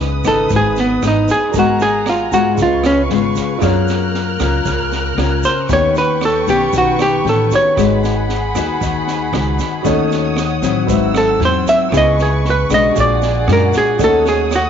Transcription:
Already playing: C#2 C#3 G#4 B4 D#5 D#6
0.24 G#1 E3 B3 D#4 A4, kick, cross-stick, snare, shaker
0.50 G#1 G#2, kick, snare, shaker
0.56 G#4
0.76 B3, snare, shaker
1.02 G#1 E3 B3 D#4, cross-stick, snare, shaker
1.07 D#4
1.28 G#4, kick, snare, shaker
1.50 G#1 F#4 A#4 F#5 G#5 A#5, shaker
1.54 G#3 B3 F#4 A#4 D#5, kick, snare
1.59 F#4
1.80 G#4, snare, shaker
2.06 F4, cross-stick, snare
2.32 G#2 G#3 B3 F4 F#4, kick, snare, shaker
2.55 C#2 F4 G#4 B4 F5 C#6, kick, snare, shaker
2.59 C#3 F4 D#5
2.83 C#4, cross-stick, snare, shaker
3.09 G#1 G#3 B3 F4, snare
3.36 kick, snare, shaker
3.58 F#2 F#3 A#3 C#4 F4 G#4 A#4 F6 F#6, kick, cross-stick, snare, shaker
3.63 A#4 C#5
3.88 snare, shaker
4.14 snare
4.39 C#2 A#3 C#4 F4, kick, cross-stick, snare, shaker
4.65 C#2 C#3, kick, snare, shaker
4.92 snare, shaker
5.17 C#2 A#3 C#4 F4, cross-stick, snare
5.43 C5, kick, snare, shaker
5.69 D#2 D#3 B3 C#4 G4 B4 G5 C#6, kick, snare, shaker
5.73 C#5
5.95 B4, snare, shaker
6.21 cross-stick, snare
6.25 A4
6.47 B1 B3 C#4 G4, kick, snare, shaker
6.73 B1 D#3, kick, snare, shaker
6.78 F#4
6.99 G4, cross-stick, snare, shaker
7.25 A1 B3 C#4 G4, snare
7.29 A4
7.51 F#4 G4 B4 C#5, kick, snare, shaker
7.55 C#5
7.75 G#1 G#3 D#4 F#4 G#4 B4 F#5 B5, kick, cross-stick, snare, shaker
7.79 B4 D#5
8.04 snare, shaker
8.29 snare
8.55 D#2 D#4 F#4 B4, kick, cross-stick, snare, shaker
8.81 D#2 D#3, kick, snare, shaker
9.07 snare, shaker
9.32 C#2 D#4 F#4 B4, cross-stick, snare
9.59 kick, snare, shaker
9.82 D#2 D#3 A3 C#4 F#4 A4 C#5 F#5 D#6, kick, snare, shaker
9.88 D#5
10.11 snare, shaker
10.36 cross-stick, snare, shaker
10.62 A1 F#3 C4 E4, kick, snare, shaker
10.85 G#1 G#2 C4 F#4 B4 E6, kick, snare
10.89 C5 E5, shaker
11.14 A4, cross-stick, snare, shaker
11.40 E2 F#3 C4 E4, snare
11.45 C5
11.66 E5, kick, snare, shaker
11.90 C#2 C#3 B3 E4 G#4 B4 C#6, kick, cross-stick, snare, shaker
11.96 D#5
12.19 G#4, snare, shaker
12.45 snare
12.50 B4
12.70 B1 G#3 D4 F#4, kick, cross-stick, snare, shaker
12.74 D#5
12.92 A#1 F#4 G#4 D5 F#5, kick, snare, shaker
12.97 A#2 D5 C#6
13.22 snare, shaker
13.48 F#2 G#3 D4 F#4, cross-stick, snare
13.53 A#4
13.73 kick, snare, shaker
13.78 G#4
13.96 D#2 D#3 A3 F#4 A4 C#5 D#6, kick, snare, shaker
14.00 C#4 F#4 D#5
14.04 A4
14.25 G#4, snare, shaker
14.51 cross-stick, snare, shaker
14.56 F#4

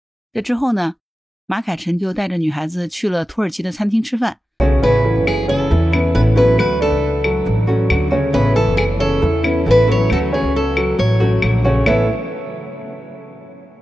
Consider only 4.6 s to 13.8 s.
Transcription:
Already playing: B1
4.60 C#3 A3 C#4 F#4 C#5
4.82 A1 C#3 E3 B3 C#4 E4 B4 C#5
5.04 E3 E4 A4
5.16 F#1
5.27 G#4, claves
5.48 C#3 C#4 A4 C#5
5.70 E2 E3 E4 A4, muted nylon-string guitar stroke
5.92 B3 C#4 E4, claves
6.14 A1 E3 B3 C#4 E4 A4 B4
6.36 F#3 B3 C#4 E4 F#4 A4 B4
6.58 D2 A3 F#4 B4, claves
6.80 D4 A4 D5
6.91 C#2
7.24 F#3 F#4 A4, claves
7.45 A1, muted nylon-string guitar stroke
7.67 F#3 A3 C#4 F#4 A4
7.89 D2 D3 A3 C#4 F#4, claves
8.11 C#3 A3 C#4 F#4 C#5
8.33 A1 C#3 E3 B3 C#4 E4 B4 C#5
8.56 E3 E4 A4
8.67 F#1
8.77 G#4, claves
9.00 C#3 C#4 A4 C#5
9.22 E2 E3 E4 A4, muted nylon-string guitar stroke
9.43 B3 C#4 E4, claves
9.65 A1 E3 B3 C#4 E4 A4
9.71 B4
9.87 F#3 B3 C#4 E4 F#4 A4
9.92 C#5
10.10 D2 A3 C#4 F#4 A4, claves
10.33 C#4 G#4 C#5
10.43 C#2
10.56 A4
10.76 F#3 F#4 A4, claves
10.98 A1 C#5, muted nylon-string guitar stroke
11.20 F#3 A3 C#4 F#4 A4
11.42 A#1 D3 A3 C#4 F#4, claves
11.64 C#3 A3 C#4 F#4 C#5
11.86 A1 A2 E3 A3 B3 C#4 E4 A4 B4 C#5 E5, claves

